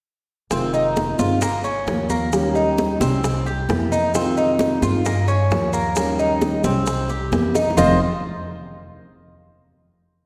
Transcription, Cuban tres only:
0.51 0.73 C4 medium
0.74 1.18 D#4 medium
1.19 1.41 F4 medium
1.41 1.64 A#3 medium
1.64 2.08 C#4 medium
2.10 2.54 A#3 medium
2.55 2.99 D#4 medium
3.01 3.45 C4 medium
3.46 3.90 G4 medium
3.92 4.14 D#4 medium
4.15 4.37 C4 medium
4.37 4.81 D#4 medium
4.83 5.05 F4 medium
5.05 5.27 A#3 medium
5.28 5.72 C#4 medium
5.73 6.17 A#3 medium
6.19 6.63 D#4 medium
6.64 7.08 C4 medium
7.09 7.53 G4 medium
7.55 7.77 D#4 medium
7.77 7.98 F4 medium
7.77 7.99 C5 medium
7.77 7.99 D#5 loud

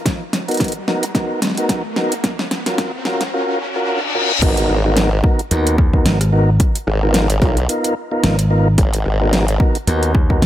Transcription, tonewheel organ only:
0.48 0.73 B3 medium
0.48 0.73 D#4 medium
0.48 0.73 F#4 medium
0.48 0.73 A#4 medium
0.88 1.05 B3 medium
0.88 1.05 D#4 medium
0.88 1.05 F#4 medium
0.88 1.05 A#4 medium
1.15 1.40 B3 medium
1.15 1.40 D#4 medium
1.15 1.40 F#4 medium
1.15 1.40 A#4 medium
1.58 1.83 B3 medium
1.58 1.83 D#4 medium
1.58 1.83 F#4 medium
1.58 1.83 A#4 medium
1.97 2.14 B3 medium
1.97 2.14 D#4 medium
1.97 2.14 F#4 medium
1.97 2.14 A#4 loud
2.67 2.92 C#4 medium
2.67 2.92 F4 medium
2.67 2.92 F#4 medium
2.67 2.92 A#4 medium
3.06 3.23 C#4 medium
3.06 3.23 F4 medium
3.06 3.23 F#4 medium
3.06 3.23 A#4 medium
3.34 3.59 C#4 medium
3.34 3.59 F4 medium
3.34 3.59 F#4 medium
3.34 3.59 A#4 medium
3.76 4.01 C#4 medium
3.76 4.01 F4 medium
3.76 4.01 F#4 medium
3.76 4.01 A#4 medium
4.15 4.32 C#4 medium
4.15 4.32 F4 medium
4.15 4.32 F#4 medium
4.15 4.32 A#4 loud
4.42 4.78 B3 loud
4.42 4.78 D#4 medium
4.42 4.78 F#4 medium
4.42 4.78 A#4 loud
4.84 5.10 B3 medium
4.84 5.10 D#4 medium
4.84 5.10 F#4 medium
4.84 5.10 A#4 medium
5.24 5.41 B3 medium
5.24 5.41 D#4 medium
5.24 5.41 F#4 medium
5.24 5.41 A#4 medium
5.51 5.77 B3 medium
5.51 5.77 D#4 medium
5.51 5.77 F#4 medium
5.51 5.77 A#4 medium
5.93 6.19 B3 medium
5.93 6.19 D#4 medium
5.93 6.19 F#4 medium
5.93 6.19 A#4 medium
6.32 6.50 B3 medium
6.32 6.50 D#4 medium
6.32 6.50 F#4 medium
6.32 6.50 A#4 loud
7.03 7.28 B3 medium
7.03 7.28 D#4 medium
7.03 7.28 F4 medium
7.03 7.28 A#4 medium
7.42 7.59 B3 medium
7.42 7.59 D#4 medium
7.42 7.59 F4 medium
7.42 7.59 A#4 medium
7.69 7.95 B3 medium
7.69 7.95 D#4 medium
7.69 7.95 F4 medium
7.69 7.95 A#4 medium
8.12 8.37 B3 medium
8.12 8.37 D#4 medium
8.12 8.37 F4 medium
8.12 8.37 A#4 medium
8.51 8.68 B3 medium
8.51 8.68 D#4 medium
8.51 8.68 F4 medium
8.51 8.68 A#4 loud
9.21 9.46 B3 medium
9.21 9.46 D#4 medium
9.21 9.46 F#4 medium
9.21 9.46 A#4 medium
9.60 9.77 B3 medium
9.60 9.77 D#4 medium
9.60 9.77 F#4 medium
9.60 9.77 A#4 loud
9.87 10.13 B3 medium
9.87 10.13 D#4 medium
9.87 10.13 F#4 medium
9.87 10.13 A#4 medium
10.30 10.45 B3 medium
10.30 10.45 D#4 medium
10.30 10.45 F#4 medium
10.30 10.45 A#4 medium

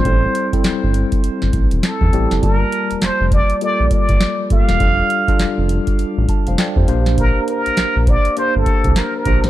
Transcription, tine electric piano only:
0.05 0.35 G3 medium
0.05 0.35 C4 medium
0.05 0.35 E4 medium
0.05 0.35 A4 medium
0.53 1.30 G3 medium
0.53 1.30 C4 medium
0.53 1.30 E4 medium
0.53 1.30 A4 medium
2.13 2.35 G3 medium
2.13 2.35 C4 medium
2.13 2.35 E4 medium
2.13 2.35 G4 medium
2.42 3.24 G3 medium
2.42 3.24 A#3 medium
2.42 3.24 F4 medium
2.42 3.24 A5 medium
3.61 4.21 G3 medium
3.61 4.21 A#3 medium
3.61 4.21 F4 medium
3.61 4.21 A4 medium
4.50 4.72 G3 medium
4.50 4.73 A#3 medium
4.50 4.73 F4 medium
4.50 4.73 A4 medium
4.80 5.10 G3 medium
4.80 5.10 D4 medium
4.80 5.10 F4 medium
4.80 5.10 A4 medium
5.28 6.05 G3 medium
5.28 6.05 D4 medium
5.28 6.05 F4 medium
5.28 6.06 A4 medium
6.29 6.57 A5 medium
6.48 6.58 C5 medium
6.48 6.58 F5 medium
6.59 6.76 A4 medium
6.59 6.76 D5 medium
6.59 6.86 G5 medium
6.77 6.87 G4 medium
6.77 6.88 C5 medium
6.88 7.84 A#3 medium
6.88 7.84 D4 medium
6.88 7.85 G4 medium
6.88 7.85 C5 loud
6.88 7.16 F5 medium
8.37 8.96 A#3 medium
8.37 8.96 D4 medium
8.37 8.96 G4 medium
8.37 8.97 C5 medium
9.26 9.48 A#3 medium
9.26 9.48 D4 medium
9.26 9.48 G4 medium
9.26 9.48 C5 medium

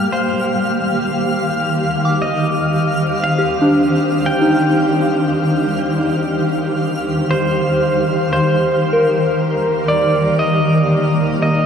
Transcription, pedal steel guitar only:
0.12 2.21 C5 medium
2.22 3.28 D#5 medium
3.24 4.30 F5 medium
4.26 7.28 G5 loud
7.31 8.32 C5 medium
8.33 9.88 C5 medium
9.88 10.39 D5 medium
10.39 11.41 D#5 medium
11.42 11.65 D#5 medium

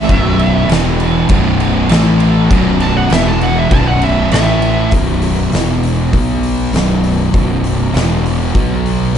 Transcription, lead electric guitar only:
0.00 0.67 E5 medium
2.82 2.96 A5 loud
2.97 3.11 F#5 loud
3.13 3.27 E5 medium
3.27 3.41 A5 loud
3.43 3.57 F#5 loud
3.58 3.72 E5 medium
3.72 3.86 A5 loud
3.88 4.02 F#5 medium
4.04 4.32 E5 medium
4.33 4.91 E5 medium

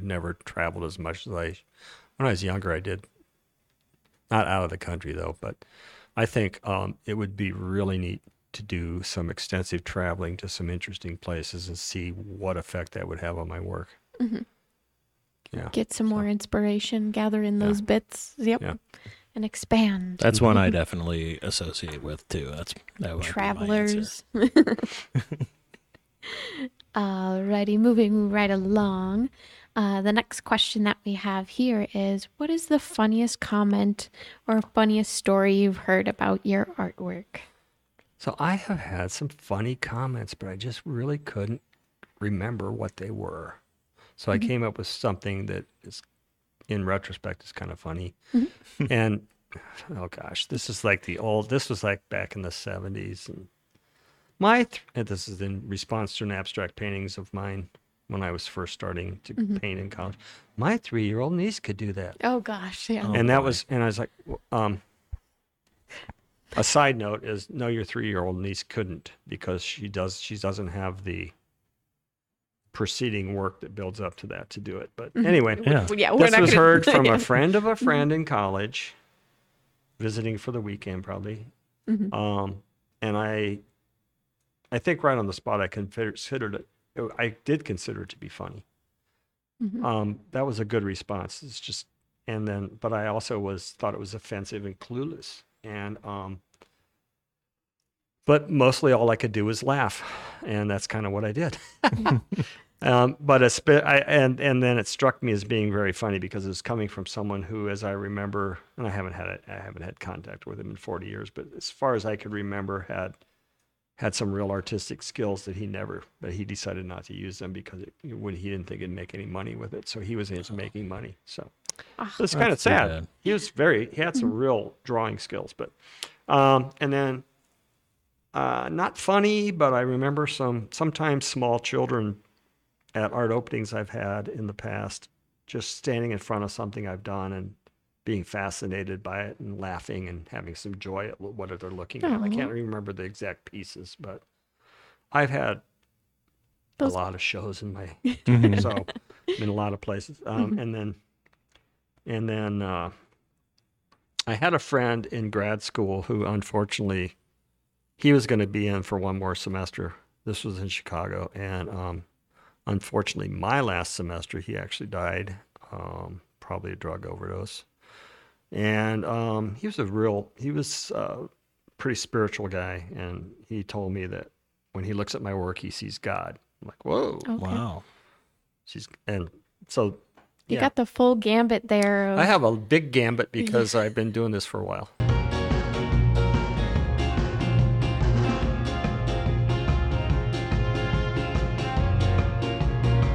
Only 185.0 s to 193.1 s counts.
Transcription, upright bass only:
185.09 185.44 D#2 loud
185.51 185.70 C#2 medium
185.74 185.90 C2 medium
185.92 186.28 A#1 loud
186.34 186.53 D#2 loud
186.57 186.73 G#1 medium
186.76 187.11 C#2 loud
187.18 187.37 G#1 medium
187.40 187.59 A#1 loud
187.59 187.79 C2 loud
187.83 187.98 C#2 loud
188.01 188.24 A#1 loud
188.24 188.40 G#1 medium
188.43 188.78 C#2 loud
188.85 189.20 G#1 medium
189.26 189.46 A#1 medium
189.49 189.65 C2 medium
189.68 189.93 C#2 medium
189.91 190.07 G#1 medium
190.10 190.45 C#2 medium
190.52 190.87 G#1 medium
190.93 191.13 C2 medium
191.16 191.35 C#2 medium
191.35 191.59 F2 loud
191.59 191.79 C#2 medium
191.77 192.12 F#1 loud
192.19 192.54 C#2 medium
192.61 192.84 C2 loud
192.84 193.00 A#1 medium
193.03 193.14 D#2 loud

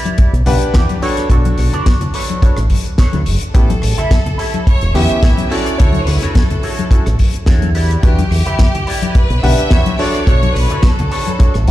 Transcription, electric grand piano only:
0.46 0.99 D4 loud
0.46 0.99 G4 medium
0.46 1.00 B4 loud
0.46 0.99 F#5 medium
1.02 1.27 D4 loud
1.02 1.27 F#4 medium
1.02 1.27 A4 medium
1.02 1.28 C#5 loud
1.30 2.39 D4 loud
1.30 2.39 F#4 medium
1.30 2.40 A4 medium
1.30 2.40 C#6 loud
2.42 2.56 D4 medium
2.42 2.57 F#4 medium
2.42 2.57 A4 medium
2.42 2.57 C#5 medium
3.54 3.69 B3 medium
3.54 3.69 C#4 medium
3.54 3.69 E4 medium
3.54 3.69 G4 medium
4.94 5.48 B3 loud
4.94 5.48 C#4 medium
4.94 5.48 E4 medium
4.94 5.48 G4 loud
5.50 5.76 C#4 medium
5.50 5.76 E4 medium
5.50 5.76 F#4 medium
5.50 5.76 A4 loud
5.78 6.88 E4 medium
5.78 6.88 F#4 medium
5.78 6.89 A4 loud
5.78 6.88 C#5 loud
6.91 7.05 C#4 medium
6.91 7.05 E4 medium
6.91 7.05 F#4 medium
6.91 7.06 A4 medium
8.03 8.17 D4 medium
8.03 8.17 F#4 medium
8.03 8.18 G4 medium
8.03 8.18 B4 medium
9.43 9.96 D4 loud
9.43 9.96 G4 medium
9.43 9.97 B4 loud
9.43 9.96 F#5 medium
9.99 10.24 D4 medium
9.99 10.24 F#4 medium
9.99 10.24 A4 medium
9.99 10.25 C#5 loud
10.26 11.36 D4 medium
10.26 11.36 F#4 medium
10.26 11.37 A4 medium
10.26 11.37 C#5 loud
11.39 11.54 D4 medium
11.39 11.54 F#4 medium
11.39 11.54 A4 medium
11.39 11.54 C#5 medium

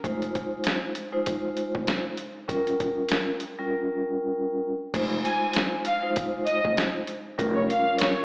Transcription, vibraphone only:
0.05 0.90 G#3 loud
0.05 0.90 D#4 medium
0.05 0.90 F4 medium
0.05 0.90 C5 loud
1.12 2.10 G#3 medium
1.12 2.11 D#4 medium
1.12 2.11 F4 medium
1.12 2.11 C5 loud
2.48 3.34 G3 medium
2.48 3.34 C#4 medium
2.48 3.34 F4 medium
2.48 3.34 A#4 loud
3.59 4.70 G3 loud
3.59 4.70 C#4 medium
3.59 4.70 F4 medium
3.59 4.70 A#4 loud
4.95 5.80 G#3 loud
4.95 5.80 D#4 medium
4.95 5.80 F4 medium
4.95 5.80 C5 loud
6.02 7.00 G#3 medium
6.02 7.00 D#4 medium
6.02 7.00 F4 medium
6.02 7.01 C5 loud
7.38 8.24 G3 loud
7.38 8.24 C#4 medium
7.38 8.24 F4 loud
7.38 8.24 A#4 loud

